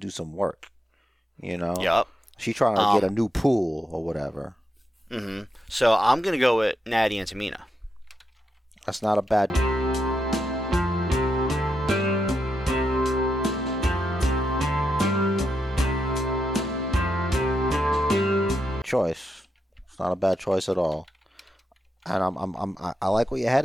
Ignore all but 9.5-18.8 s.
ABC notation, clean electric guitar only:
X:1
M:4/4
L:1/8
Q:1/4=77
K:C
V:1 name="Clean electric guitar" clef=bass
C,3 F, C, D, G, C, | C,3 F, C, D, G, C, | C,3 F, C, D, G, C, |]